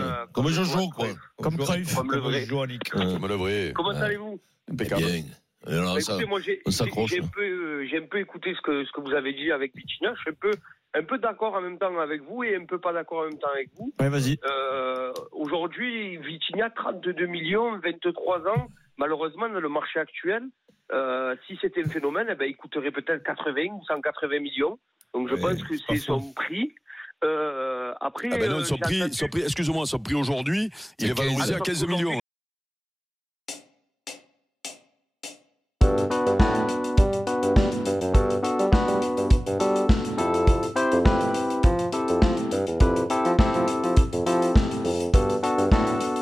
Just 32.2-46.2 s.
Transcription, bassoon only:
35.82 G2
36.26 G2
36.40 A2
36.98 G3
37.43 G2
37.56 G3
37.86 G2
38.01 F#2
38.14 G2
38.59 G3
38.73 G3
38.88 G3
39.17 G2
39.47 G2
39.60 G3
40.18 F2
40.92 F2
41.06 F2
41.64 F3
42.09 F2
42.22 F3
42.52 G2
42.67 E2
42.81 F2
43.25 F3
43.39 F3
43.55 F3
43.83 F3
44.13 F2
44.26 F3
44.84 F2
45.14 G2
45.58 G2
45.71 A2

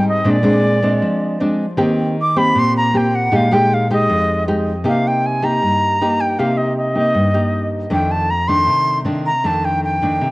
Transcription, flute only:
0.09 D#5
0.30 D5
2.21 D6
2.38 B5
2.59 C6
2.77 A#5
2.97 G5
3.15 F#5
3.36 F5
3.54 G5
3.74 F5
3.93 D#5
4.88 F5
5.07 G5
5.26 G#5
5.44 A#5
6.21 G5
6.39 F5
6.57 D#5
6.77 D#5
7.92 G5
8.11 A5
8.30 A#5
8.48 C6
9.26 A#5
9.46 A5
9.65 G5
9.84 G5

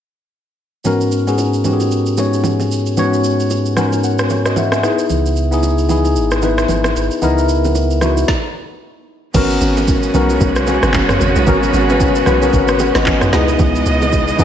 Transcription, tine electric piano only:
0.84 G#2 B3 C#4 F#4 A#4
1.26 G#2 B3 C#4 F#4 G#4
1.64 G#2 B3 C#4 F#4 G4
1.73 G#4
2.17 G#2 B3 C#4 F#4 C#5
2.97 G#2 B3 C#4 F#4 C#5
3.76 G#2 B3 C#4 F#4 A#4 G#5
4.04 F#5
4.31 C#5
4.46 F#4 D#5
4.57 A#4 E5 F#5
4.73 B4 G#5
4.83 B3 D#4 E4 G#4
5.51 B3 D#4 E4 G#4
5.89 B3 D#4 E4 G#4
6.42 B3 D#4 E4 B4
7.22 B3 D#4 E4 A#4
8.01 B3 D#4 E4 F#4
9.34 B3 C#4 F#4 A#4
10.14 B3 C#4 F#4 A#4
10.67 B3 C#4 F#4 C#5
11.46 B3 C#4 F#4 A#4
11.88 B3 C#4 F#4 B4
12.26 B3 C#4 F#4 B4
12.41 B3 C#4 F#4 A#4
12.69 B4 G#5
12.80 A#4 F#5
12.96 F#4 D#5
13.07 C#5
13.22 D#4 B4
13.32 B3 D#4 E4 G#4
14.38 B3 D#4 E4 G#4

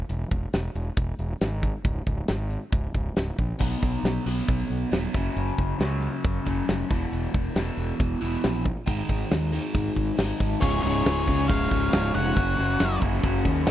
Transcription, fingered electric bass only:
0.10 E1
0.31 E1
0.53 E1
0.75 E1
0.97 E1
1.19 E1
1.41 G#1
1.84 C#1
2.07 C#1
2.29 G#1
2.72 C#1
2.94 C#1
3.16 C#1
3.39 A#1
3.61 B1
3.82 B1
4.03 B1
4.26 B1
4.48 B1
4.70 B1
4.92 D#1
5.14 F#1
5.36 F#1
5.58 F#1
5.80 C#2
6.24 F#1
6.47 F#1
6.69 F1
6.91 E1
7.12 E1
7.34 E1
7.55 E1
7.77 E1
8.00 E1
8.22 E1
8.44 A#1
8.88 G#1
9.09 G#1
9.31 D#2
9.75 G#1
9.96 G#1
10.18 G#1
10.40 G#1
10.62 C#1
10.84 C#1
11.06 C#1
11.28 C#2
11.49 C#1
11.71 C#1
11.93 C#1
12.15 F1
12.36 F#1
12.59 F#1
12.81 F#1
13.02 F#1
13.23 F#1
13.45 D#2
13.67 F#1

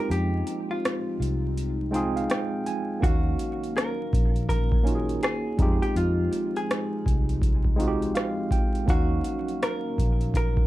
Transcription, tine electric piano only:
Already playing: G#3 C4 D#4 F4 G4
1.91 G#3 C4 D#4 F4 G5
1.96 G#4
2.16 F5
2.30 G5
2.66 G#5
3.00 A#3 C#4 D#4
3.04 F#4 F5
4.83 A#3 C#4 D#4 F4
4.88 F#4
4.95 G#4
5.57 G3 C4 D#4 F4
5.62 G#3 G4
7.76 G#3 C4 D#4
7.80 F4 F#4
7.88 G4
8.15 F5
8.52 G5
8.86 A#3 C#4 D#4 F5
8.91 F#4

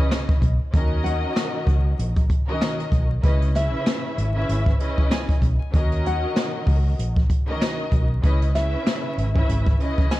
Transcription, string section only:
Already playing: C#3 C#4 E4 B4 D#5
0.72 D#3 C#4 F#4 A#4 D#5
2.46 D#3 C#4 F#4 A#4 D#5
3.22 C#3 C#4 E4 B4 D#5
3.54 C#3 C#4 E4 B4 E5
4.33 C#3 C#4 E4 B4 E5
4.78 C#3 C#4 E4 B4 D#5
5.72 D#3 C#4 F#4 A#4 D#5
7.46 D#3 C#4 F#4 A#4 D#5
8.22 C#3 C#4 E4 B4 D#5
8.54 C#3 C#4 E4 B4 E5
9.33 C#3 C#4 E4 B4 E5
9.78 C#3 C#4 E4 B4 D#5

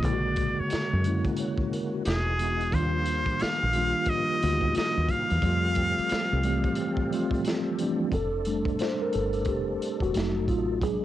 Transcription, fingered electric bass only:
0.04 A#1
0.60 muted fingered electric bass stroke
0.73 muted fingered electric bass stroke
0.93 F#2
2.07 E1
2.74 D#2
3.27 muted fingered electric bass stroke
3.42 muted fingered electric bass stroke
3.63 A#1
4.43 D2
4.77 muted fingered electric bass stroke
4.97 D#2
5.31 E2
5.43 F2
5.99 muted fingered electric bass stroke
6.12 muted fingered electric bass stroke
6.33 C2
8.13 F1
9.15 G1
9.47 F1
10.02 E1
10.16 F1
10.49 A1
10.83 A#1

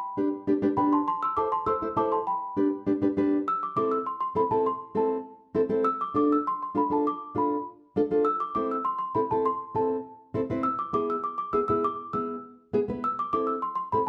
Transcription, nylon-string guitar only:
0.17 D4 G4 B4
0.47 D4 G4 B4
0.62 D4 G4 B4
0.77 D4 G4 B4
1.37 E4 A4 C5
1.66 E4 A4 C5
1.82 E4 A4 C5
1.97 E4 A4 C5
2.57 D4 G4 B4
2.87 D4 G4 B4
3.02 D4 G4 B4
3.17 D4 G4 B4
3.76 C4 E4 A4
4.35 C4 E4 A4
4.51 C4 E4 A4
4.95 C4 E4 A4
5.55 C4 E4 A4
5.69 C4 E4 A4
6.14 D4 F4 A4
6.75 D4 F4 A4
6.90 D4 F4 A4
7.35 D4 F4 A4
7.96 D4 F4 A4
8.11 D4 F4 A4
8.56 C4 E4 A4
9.15 C4 E4 A4
9.31 C4 E4 A4
9.75 C4 E4 A4
10.34 C4 E4 A4
10.50 C4 E4 B4
10.93 B3 E4 G#4
11.53 B3 E4 G#4
11.69 B3 E4 G#4
12.14 B3 E4 G#4
12.73 B3 E4 G#4
12.88 B3 E4 B4
13.33 C4 E4 A4
13.93 C4 E4 A4

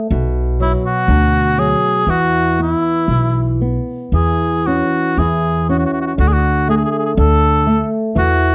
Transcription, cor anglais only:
0.62 E4
0.86 F#4
1.59 G#4
2.10 F#4
2.63 E4
4.15 G#4
4.67 F#4
5.19 G#4
5.70 F#4
5.79 F#4
5.86 F#4
5.93 F#4
6.01 F#4
6.07 F#4
6.20 F#4
6.28 G#4
6.33 F#4
6.70 G#4
6.77 G#4
6.85 G#4
6.92 G#4
6.99 G#4
7.06 G#4
7.19 A4
8.18 F#4

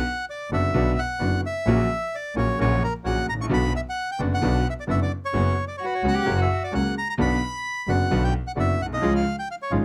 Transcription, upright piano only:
0.51 F#1 F#2 D3 F#3 B3 F#4
0.74 B1 B2 D3 F#3 B3 F#4
1.21 F#1 F#2 D3 F#3 B3 F#4
1.67 A#1 A#2 C#3 F#3 A#3 F#4
2.36 A#1 A#2 C#3 F#3 A#3 F#4
2.60 A#1 A#2 C#3 F#3 A#3 F#4
3.06 A#1 A#2 C#3 F#3 A#3 F#4
3.34 G#1
3.41 A1 A#1
3.49 B1 B2 D3 F#3 B3 F#4
4.19 F#1 F#2 D3 F#3 B3 F#4
4.41 B1 B2 D3 F#3 B3 F#4
4.87 F#1 F#2 D3 F#3 B3 F#4
5.33 F#2 C#3 F#3 B3 F#4
6.04 C#2 C#3 F#3 B3 F#4
6.25 F#2 C#3 F#3 A#3 F#4
6.73 C#2 C#3 F#3 A#3 F#4
7.17 B1 B2 D3 F#3 B3 F#4
7.88 F#1 F#2 D3 F#3 B3 F#4
8.11 B1 B2 D3 F#3 B3 F#4
8.56 F#1 F#2 D3 F#3 B3 F#4
8.86 A#1
8.93 B1
8.97 C2
9.02 C#2 C#3 F3 G#3 F4
9.72 G#1 G#2 C#3 F3 G#3 F4

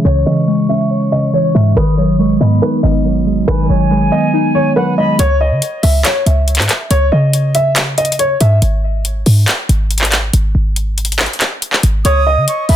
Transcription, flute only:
0.05 C#6
1.76 D#6
2.19 C#6
2.41 B5
3.48 G#5
4.77 F#5
4.98 B5
12.05 D#6
12.48 C#6
12.69 B5

